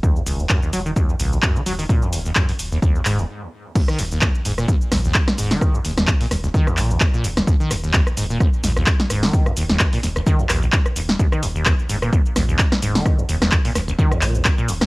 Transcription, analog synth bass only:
X:1
M:4/4
L:1/8
Q:"Swing 16ths" 1/4=129
K:Ebm
V:1 name="Analog synth bass" clef=bass
z E,,, z E,,, z B,,, z E,,, | z E,,, z E,,, z E,,, z2 | z E,,, z E,,, z B,,, z E,,, | z E,,, z E,,, z B,,, z E,,, |
z E,,, z E,,, z B,,, z E,,, | z E,,, z E,,, z B,,, z E,,, | z E,,, z E,,, z B,,, z E,,, | z E,,, z E,,, z B,,, z E,,, |]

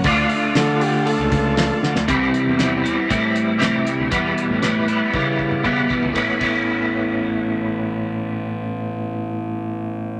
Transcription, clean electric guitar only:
X:1
M:4/4
L:1/8
Q:1/4=118
K:Amix
V:1 name="Clean electric guitar" clef=bass
[D,A,D=F]8 | [=C,E,G,=CE]2 [E,G,CE] [G,CE] [E,G,CE]2 [C,E,G,CE] [G,CE] | [E,,B,,E,G,B,E]2 [E,G,B,E] [E,G,B,E] [E,G,B,E]2 [E,,B,,E,G,B,E] [E,G,B,E] | [A,,E,B,CE] [A,,E,B,CE]6- [A,,E,B,CE]- |
[A,,E,B,CE]8 |]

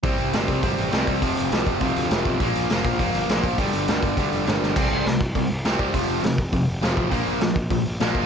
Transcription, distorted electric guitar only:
X:1
M:4/4
L:1/8
Q:1/4=204
K:C
V:1 name="Distorted electric guitar" clef=bass
[C,G,C]2 [C,G,C]2 [C,G,C]2 [C,G,C]2 | [F,,C,F,]2 [F,,C,F,]2 [F,,C,F,]2 [F,,C,F,]2 | [_B,,F,_B,]2 [B,,F,B,]2 [B,,F,B,]2 [B,,F,B,]2 | [G,,D,G,]2 [G,,D,G,]2 [G,,D,G,]2 [G,,D,G,]2 |
[C,G,C]2 [C,G,] z [C,G,] z [C,G,C]2 | [F,,C,F,]2 [F,,C,] z [F,,C,] z [F,,C,F,]2 | [_B,,F,_B,]2 [B,,F,] z [B,,F,] z [B,,F,B,]2 |]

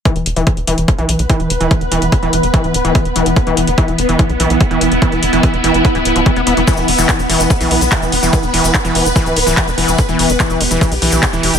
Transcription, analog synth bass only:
X:1
M:4/4
L:1/16
Q:1/4=145
K:Em
V:1 name="Analog synth bass" clef=bass
z E,,, E,,, E,,, z E,,, E,,, E,,, z B,,, B,,, B,,, z E,,, E,,, E,,, | z E,,, E,,, E,,, z E,,, E,,, E,,, z D,,, D,,, D,,, z E,,, E,,, E,,, | z E,,, E,,, E,,, z E,,, E,,, E,,, z B,,, B,,, B,,, z E,,, E,,, E,,, | z E,,, E,,, E,,, z E,,, E,,, E,,, z D,,, D,,, D,,, z E,,, E,,, E,,, |
z E,,, E,,, E,,, z E,,, E,,, E,,, z B,,, B,,, B,,, z E,,, E,,, E,,, | z E,,, E,,, E,,, z E,,, E,,, E,,, z D,,, D,,, D,,, z E,,, E,,, E,,, | z E,,, E,,, E,,, z E,,, E,,, E,,, z B,,, B,,, B,,, z E,,, E,,, E,,, |]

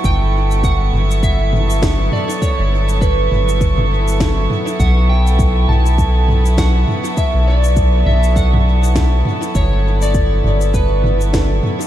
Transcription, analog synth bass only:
X:1
M:4/4
L:1/16
Q:"Swing 16ths" 1/4=101
K:Glyd
V:1 name="Analog synth bass" clef=bass
G,,,6 G,,,8 z2 | z G,,,4- G,,, G,,,8 z2 | B,,,6 B,,,8 z2 | z B,,,4- B,,, B,,,8 z2 |
G,,,6 G,,,8 z2 |]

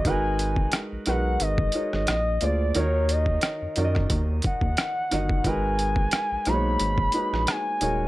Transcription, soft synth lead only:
X:1
M:4/4
L:1/16
Q:"Swing 16ths" 1/4=89
K:G#m
V:1 name="Soft synth lead"
g4 z2 f2 d3 d3 =d2 | c2 d4 z4 f6 | g6 b6 g4 |]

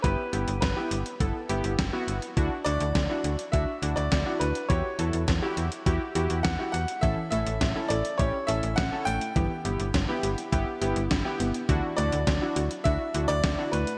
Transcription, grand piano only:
X:1
M:4/4
L:1/16
Q:1/4=103
K:Glyd
V:1 name="Grand piano"
B4 B4 z8 | z2 d6 e3 d3 B2 | c12 f2 f2 | e2 e4 d2 c2 e2 f2 g2- |
g8- g2 z6 | z2 d6 e3 d3 B2 |]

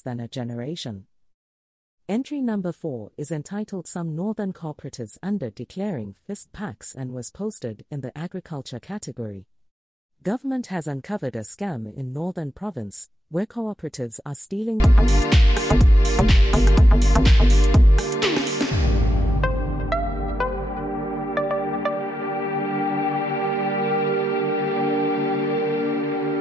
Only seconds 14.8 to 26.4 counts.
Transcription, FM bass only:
X:1
M:4/4
L:1/16
Q:"Swing 16ths" 1/4=124
K:Gm
V:1 name="FM bass" clef=bass
G,,, G,,,2 z4 G,,,4 F,,,3 G,,,2 | G,,, G,,,2 _A,,,2 G,,,3 G,,,2 z6 | z16 | z16 |
z16 | z16 |]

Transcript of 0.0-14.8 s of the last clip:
than a generation. Entry number 4 is entitled Some Northern Cooperatives Under Declaring FISP Packs and was posted in the Agriculture category. Government has uncovered a scam in Northern Province, where cooperatives are stealing